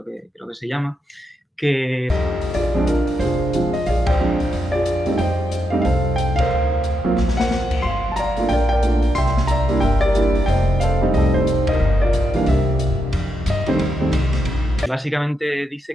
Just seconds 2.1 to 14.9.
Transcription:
Already playing: F2
2.10 G4 A4 D#5
2.41 muted upright bass stroke, open hi-hat
2.54 A#1 F4 G#4 D5, open hi-hat
2.74 F3 G#3 C4 D4
2.87 D4 F4 A#4, closed hi-hat
3.07 muted upright bass stroke, open hi-hat
3.19 F1 F4 G#4 C5, open hi-hat
3.53 F3 G#3 C4 F4, closed hi-hat
3.73 D#5, muted upright bass stroke, open hi-hat
3.86 A#1 G#4 D5 F5, open hi-hat
4.06 C5 D5 G5, kick, ride
4.20 F3 G#3 C4 D4
4.40 kick, open hi-hat
4.53 F2, open hi-hat
4.72 F4 G#4 D5
4.86 closed hi-hat
5.06 G3 A3 C4 D#4, open hi-hat
5.18 F2 C5 D#5 G5, open hi-hat
5.52 closed hi-hat
5.70 G3 A3 C4 D#4 F5
5.82 C2 A4 C5 F5, open hi-hat
6.16 G5, closed hi-hat
6.36 A#4 F5, kick, ride
6.40 C5
6.50 D2
6.84 closed hi-hat
7.04 F#3 A#3 C4 F4, muted upright bass stroke
7.17 A#1, snare
7.28 snare
7.37 A#4 C5 F#5, snare
7.51 snare
7.71 kick, crash
7.82 G1 F5 C6
8.12 A5
8.16 D5 F5 A#5, closed hi-hat
8.37 A3 A#3 D4 F4, open hi-hat
8.49 A#1 G5, open hi-hat
8.53 A#4 D5
8.69 A#4 D5 G5
8.83 A3 A#3 D4 F4, closed hi-hat
9.02 open hi-hat
9.15 C2 E5 G5 C6, open hi-hat
9.26 snare
9.37 snare
9.47 E5 A#5, closed hi-hat
9.51 D5
9.69 G3 A#3 D4 E4, open hi-hat
9.80 G1 A#4 E5 G5, open hi-hat
10.01 G4 A#4 D5
10.15 G3 A#3 D4 E4, closed hi-hat
10.35 open hi-hat
10.46 F1 C5 D#5 G5, open hi-hat
10.80 A4 C5 F5, closed hi-hat
11.01 G3 A3 C4 D#4
11.14 C2 G4 A4 D#5, open hi-hat
11.34 D#4 A4 C5
11.47 closed hi-hat
11.67 A#4 D#5, kick, ride
11.80 G1
12.02 F4 A#4 D5
12.13 A#1, closed hi-hat
12.34 E3 G3 A#3 D4 F5, open hi-hat
12.46 C2 E5, open hi-hat
12.50 G4 A#4
12.79 closed hi-hat
12.91 G2
13.01 C3
13.13 F2, ride
13.46 G2, hi-hat pedal, ride
13.50 D#5
13.66 D#3 G3 A3 C4 C5, ride
13.79 D#2, ride
14.00 D#3 G3 A3 C4
14.12 C2, hi-hat pedal, ride
14.33 snare, ride
14.45 A#1, ride
14.78 G#1, hi-hat pedal, ride

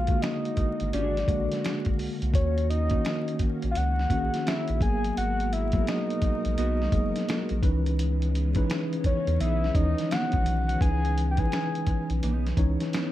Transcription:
Already playing: A#1 D3 G#3 A#3 F#4 F5
0.07 D3 G#3 A#3 F#4, kick, closed hi-hat
0.22 D#5, finger snap, snare, closed hi-hat
0.45 closed hi-hat
0.57 G#1, kick, closed hi-hat
0.80 G#1, closed hi-hat
0.93 G#1 D4 F#4 G#4 D5, closed hi-hat
1.17 snare, closed hi-hat
1.27 A#1 D3 G#3 A#3 F#4, kick, closed hi-hat
1.52 snare, closed hi-hat
1.64 D4 F#4 G#4, finger snap, snare, closed hi-hat
1.85 kick, closed hi-hat
1.99 C2, open hi-hat
2.22 C2, closed hi-hat
2.33 D#2 D#3 A#3 C#4 F#4 C#5, kick, closed hi-hat
2.58 closed hi-hat
2.70 D#5, closed hi-hat
2.90 D#3 A#3 C#4 F#4, kick, closed hi-hat
3.05 finger snap, snare, closed hi-hat
3.28 closed hi-hat
3.39 A#1, kick, closed hi-hat
3.62 A#1, closed hi-hat
3.71 F5
3.75 C#2 F#5, closed hi-hat
3.99 snare
4.10 A#1 D#3 A#3 C#4 F#4 A#4, kick, closed hi-hat
4.17 G#4
4.34 snare, closed hi-hat
4.46 C#4 F#4 A#4 E5, finger snap, snare, closed hi-hat
4.68 A#1, closed hi-hat
4.80 G#1 B2 F#3 G#3 A#3 B3 F#4 G#4 A#4 G#5, kick, closed hi-hat
5.04 closed hi-hat
5.17 G#1 F#5, closed hi-hat
5.40 closed hi-hat
5.53 E5, closed hi-hat
5.72 F#3 A#3 B3 F#4, kick, closed hi-hat
5.81 G#4
5.87 D#5, finger snap, snare, closed hi-hat
6.10 closed hi-hat
6.22 A#1, kick, closed hi-hat
6.45 A#1, closed hi-hat
6.57 B1 B3 F#4 A#4 D#5, closed hi-hat
6.82 snare
6.92 F#1 F#3 A#3 B3 G#4, kick, closed hi-hat
7.16 snare, closed hi-hat
7.28 B3 F#4 A#4, finger snap, snare, closed hi-hat
7.49 A#1, closed hi-hat
7.62 C#2 C#3 E3 G#3 B3 C#4 D#4 B4, kick, closed hi-hat
7.86 closed hi-hat
7.99 closed hi-hat
8.22 closed hi-hat
8.35 closed hi-hat
8.55 E3 C#4 D#4 B4, kick, closed hi-hat
8.70 finger snap, snare, closed hi-hat
8.93 closed hi-hat
9.04 E2 C#5, kick, closed hi-hat
9.27 E2, closed hi-hat
9.40 B1 E3 B3 D#4 E5, closed hi-hat
9.64 snare
9.74 D#2 D#3 C#4 D#4 C#5 D#5, kick, closed hi-hat
9.81 E3
9.98 snare, closed hi-hat
10.11 E3 B3 D#4 F#5, finger snap, snare, closed hi-hat
10.32 B1, kick, closed hi-hat
10.46 B1, closed hi-hat
10.68 F#5, closed hi-hat
10.80 C#2 E3 C#4 D#4 B4 G#5, kick, closed hi-hat
11.05 closed hi-hat
11.18 closed hi-hat
11.31 G5
11.37 E3 C#4 D#4 B4 G#5, kick, closed hi-hat
11.52 finger snap, snare, closed hi-hat
11.75 closed hi-hat
11.86 B1, kick, closed hi-hat
12.10 B1, closed hi-hat
12.23 B1 E3 B3 D#4, closed hi-hat
12.47 snare, closed hi-hat
12.56 C#2 E3 C#4 D#4 C#5, kick, closed hi-hat
12.80 snare, closed hi-hat
12.93 E3 B3 D#4, finger snap, snare, closed hi-hat

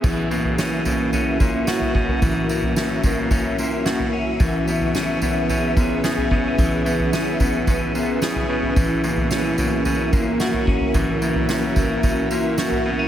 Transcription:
Already playing: C#4
0.03 B2 E3 C#4 E4 F#4 A#4 E5, kick, floor tom, crash, tambourine
0.30 B2 A#3, tambourine
0.45 floor tom
0.58 B2 C#4, snare, tambourine
0.85 B2 A#3, floor tom, tambourine
1.13 B2 C#4, floor tom, tambourine
1.40 A#2 A#3, kick, tambourine
1.67 B2 F#4, snare, tambourine
1.81 floor tom
1.95 B2 C#4, kick
2.08 floor tom
2.22 B2 E3, kick, floor tom, tambourine
2.49 B2 A#3, tambourine
2.63 floor tom
2.76 B2 C#4, snare, tambourine
3.03 B2 A#3, kick, floor tom, tambourine
3.31 B2 C#4, kick, floor tom, tambourine
3.58 A#2 A#3, tambourine
3.85 B2 F#4, snare, tambourine
3.99 floor tom
4.13 C#4
4.40 B2 E3 E4 G#4 B4, kick, floor tom, tambourine
4.67 B2 B3, tambourine
4.81 floor tom
4.95 B2 C#4, snare, tambourine
5.22 B2 B3, floor tom, tambourine
5.49 B2 C#4, floor tom, tambourine
5.77 A#2 B3, kick, tambourine
6.04 B2 G#4, snare, tambourine
6.17 floor tom
6.31 B2 C#4, kick
6.58 B2 E3, kick, floor tom, tambourine
6.85 B2 B3, tambourine
6.99 floor tom
7.12 B2 C#4, snare, tambourine
7.40 B2 B3, kick, floor tom, tambourine
7.67 B2 C#4, kick, floor tom, tambourine
7.94 A#2 B3, tambourine
8.21 B2 G#4, snare, tambourine
8.36 floor tom
8.49 B2 C#4
8.63 floor tom
8.76 B2 E3 F#4 A#4 E5, kick, floor tom, tambourine
9.04 B2 A#3, tambourine
9.17 floor tom
9.31 B2 C#4, snare, tambourine
9.58 B2 A#3, floor tom, tambourine
9.85 B2 C#4, floor tom, tambourine
10.13 A#2 A#3, kick, tambourine
10.40 B2 F#4, snare, tambourine
10.54 floor tom
10.67 C#4, kick
10.81 floor tom
10.94 B2 E3, kick, floor tom, tambourine
11.22 B2 A#3, tambourine
11.35 floor tom
11.49 B2 C#4, snare, tambourine
11.76 B2 A#3, kick, floor tom, tambourine
12.03 B2 C#4, kick, floor tom, tambourine
12.31 A#2 A#3, tambourine
12.58 B2 F#4, snare, tambourine
12.71 floor tom
12.85 B2 B3
12.99 C#4

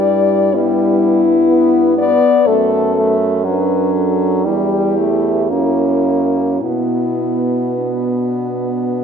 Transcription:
Already playing: G2 G3 E4 D5
0.54 G3 B3 E4
1.49 B3
1.98 B3 D5
2.47 F#2 A3 A4
2.96 A3
3.45 F#3 D4 B4
3.95 A4
4.44 E2 G3 E4 G4
4.98 A3
5.51 F#2 A#3 C#4 E4
6.61 B2 B3 E4
7.77 D4

